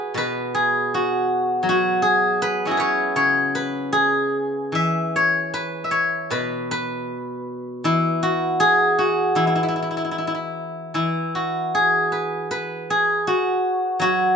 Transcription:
0.00 1.25 E4 medium
0.00 0.94 F#4 medium
0.00 0.54 G#4 medium
0.00 0.17 B4 medium
0.14 2.41 B2 soft
0.14 2.22 B4 medium
0.55 2.02 G#4 medium
0.94 1.69 F#4 medium
1.63 3.93 F#3 soft
1.69 2.67 F#4 medium
2.02 2.71 G#4 medium
2.42 2.77 B4 medium
2.65 5.55 C#4 soft
2.65 5.28 E4 soft
2.65 5.11 F#4 soft
2.71 3.92 G#4 soft
2.77 3.55 B4 soft
2.77 3.16 C#5 medium
3.16 4.74 C#3 soft
3.16 5.07 C#5 medium
3.55 5.53 B4 medium
3.93 6.19 G#4 medium
4.72 7.09 E3 soft
4.72 5.84 E5 medium
5.16 5.91 C#5 medium
5.54 6.31 B4 medium
5.84 7.57 E5 soft
5.91 7.82 C#5 medium
6.30 7.85 B2 soft
6.30 6.71 B4 medium
6.71 8.76 B4 medium
7.84 9.34 E3 soft
7.84 9.36 E4 medium
8.23 8.98 F#4 medium
8.60 10.87 G#4 medium
8.99 11.35 F#4 medium
9.35 10.93 E3 soft
9.35 9.47 E4 medium
9.47 9.55 E4 soft
9.55 9.63 E4 soft
9.63 9.68 E4 soft
9.68 9.76 E4 soft
9.76 9.82 E4 soft
9.82 9.90 E4 soft
9.91 9.96 E4 soft
9.97 10.04 E4 soft
10.05 10.11 E4 soft
10.11 10.18 E4 soft
10.18 10.27 E4 soft
10.27 10.34 E4 soft
10.35 10.94 E4 soft
10.94 13.26 E3 soft
10.94 13.56 E4 medium
11.35 13.27 F#4 medium
11.75 12.90 G#4 medium
12.12 12.50 B4 medium
12.51 14.35 B4 medium
12.90 14.35 G#4 medium
13.27 14.01 F#4 medium
14.00 14.35 F#3 medium
14.00 14.35 F#4 medium

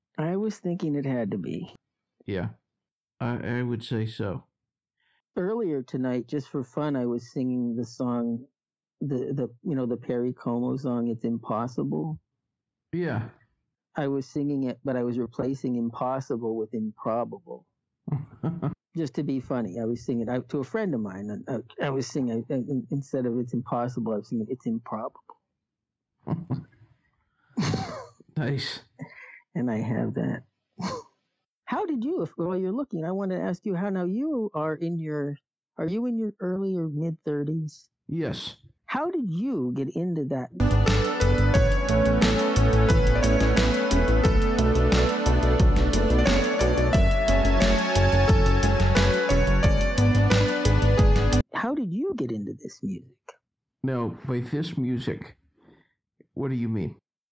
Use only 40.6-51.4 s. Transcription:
40.60 40.86 B3 medium
40.60 46.90 B3 medium
40.60 41.52 D4 medium
40.60 40.93 G#4 medium
40.71 40.84 G#1 medium
40.71 closed hi-hat soft
40.86 41.01 G#1 medium
40.86 41.03 D4 medium
40.86 41.22 A4 medium
40.86 snare loud
40.86 closed hi-hat medium
41.05 closed hi-hat soft
41.20 41.34 F#1 medium
41.20 41.37 G#4 medium
41.20 41.56 B4 medium
41.20 closed hi-hat loud
41.38 41.51 G#1 medium
41.38 closed hi-hat soft
41.54 41.68 A1 loud
41.54 41.87 E3 medium
41.54 46.90 A3 medium
41.54 44.22 C#4 medium
41.54 42.24 C#5 loud
41.54 kick loud
41.54 closed hi-hat medium
41.72 closed hi-hat soft
41.89 42.02 A1 medium
41.89 42.04 A3 medium
41.89 closed hi-hat medium
42.06 42.19 A1 medium
42.06 closed hi-hat soft
42.21 42.35 A1 loud
42.21 42.48 B3 medium
42.21 42.91 A4 medium
42.21 snare loud
42.21 closed hi-hat medium
42.39 closed hi-hat soft
42.56 42.69 A1 medium
42.56 42.82 C#4 medium
42.56 closed hi-hat medium
42.73 42.86 A1 medium
42.73 closed hi-hat soft
42.89 43.03 A1 medium
42.89 43.05 E3 medium
42.89 43.17 B4 loud
42.89 kick loud
42.89 closed hi-hat medium
43.07 43.20 A1 medium
43.07 closed hi-hat soft
43.15 43.23 D5 medium
43.23 43.37 A1 medium
43.23 43.56 A3 medium
43.23 43.58 C#5 medium
43.23 closed hi-hat loud
43.41 43.53 A1 medium
43.41 snare soft
43.41 closed hi-hat soft
43.56 43.70 A1 loud
43.56 43.73 B3 medium
43.56 44.26 B4 loud
43.56 snare loud
43.56 closed hi-hat medium
43.74 closed hi-hat soft
43.91 44.04 E1 medium
43.91 44.07 C#4 medium
43.91 closed hi-hat medium
44.08 44.21 A1 medium
44.08 closed hi-hat soft
44.24 44.38 B1 loud
44.24 44.57 F#3 medium
44.24 46.92 D4 medium
44.24 46.15 A4 loud
44.24 kick loud
44.24 closed hi-hat medium
44.42 closed hi-hat soft
44.58 44.71 B1 medium
44.58 44.74 A3 loud
44.58 closed hi-hat medium
44.75 44.88 B1 medium
44.75 closed hi-hat soft
44.92 45.05 B1 loud
44.92 45.18 B3 medium
44.92 snare loud
44.92 closed hi-hat medium
45.09 closed hi-hat soft
45.26 45.39 B1 medium
45.26 45.52 D4 medium
45.26 closed hi-hat medium
45.43 45.56 B1 medium
45.43 closed hi-hat soft
45.60 45.72 B1 medium
45.60 45.75 F#3 medium
45.60 kick loud
45.60 closed hi-hat medium
45.76 45.89 B1 medium
45.76 snare soft
45.76 closed hi-hat soft
45.93 46.06 F#1 medium
45.93 46.19 F#3 medium
45.93 closed hi-hat medium
46.10 46.23 B1 medium
46.10 closed hi-hat soft
46.19 46.26 D5 medium
46.26 46.40 F#1 loud
46.26 46.59 B3 loud
46.26 46.61 C#5 loud
46.26 snare loud
46.26 closed hi-hat medium
46.44 closed hi-hat soft
46.59 46.74 B1 medium
46.59 46.86 A4 medium
46.59 46.95 D5 loud
46.59 closed hi-hat medium
46.78 46.90 B1 medium
46.78 closed hi-hat soft
46.93 47.07 F#1 loud
46.93 47.26 F#3 medium
46.93 49.62 F#3 medium
46.93 49.62 C#4 medium
46.93 47.63 E5 loud
46.93 49.62 G#5 medium
46.93 49.62 A5 medium
46.93 kick loud
46.93 closed hi-hat medium
47.11 closed hi-hat soft
47.28 47.41 F#1 loud
47.28 47.44 G#3 medium
47.28 closed hi-hat medium
47.45 47.58 F#1 medium
47.45 closed hi-hat soft
47.60 47.75 F#1 loud
47.60 47.88 A3 medium
47.60 48.25 C#5 loud
47.60 snare loud
47.60 closed hi-hat medium
47.79 closed hi-hat soft
47.95 48.09 F#1 medium
47.95 48.21 C#4 medium
47.95 closed hi-hat medium
48.12 48.25 F#1 medium
48.12 closed hi-hat soft
48.28 48.42 F#1 medium
48.28 48.45 F#3 medium
48.28 48.60 A4 medium
48.28 kick loud
48.28 closed hi-hat medium
48.46 48.59 F#1 medium
48.46 closed hi-hat soft
48.63 48.76 F#1 medium
48.63 48.95 G#3 medium
48.63 closed hi-hat medium
48.80 48.93 F#1 medium
48.80 snare soft
48.80 closed hi-hat soft
48.95 49.10 F#1 loud
48.95 49.12 A3 medium
48.95 49.31 B4 medium
48.95 snare loud
48.95 closed hi-hat medium
49.14 closed hi-hat soft
49.29 49.43 E1 medium
49.29 49.46 C#4 medium
49.29 49.64 C#5 loud
49.29 closed hi-hat medium
49.47 49.60 F#1 medium
49.47 closed hi-hat soft
49.63 49.77 G#1 loud
49.63 49.96 G#3 medium
49.63 51.41 B3 medium
49.63 51.41 D4 medium
49.63 50.33 D5 loud
49.63 kick loud
49.63 closed hi-hat medium
49.81 closed hi-hat soft
49.98 50.11 G#1 loud
49.98 50.13 B3 loud
49.98 closed hi-hat medium
50.15 50.28 G#1 medium
50.15 closed hi-hat soft
50.30 50.44 G#1 loud
50.30 50.57 D4 medium
50.30 51.00 B4 medium
50.30 snare loud
50.30 closed hi-hat medium
50.48 closed hi-hat soft
50.65 50.78 G#1 medium
50.65 50.91 G#4 medium
50.65 closed hi-hat medium
50.82 50.95 G#1 medium
50.82 closed hi-hat soft
50.97 51.12 G#1 loud
50.97 51.14 G#3 medium
50.97 51.30 G#4 medium
50.97 kick loud
50.97 closed hi-hat medium
51.16 51.29 G#1 medium
51.16 snare soft
51.16 closed hi-hat soft
51.33 51.41 G#1 medium
51.33 51.41 B3 medium
51.33 closed hi-hat medium

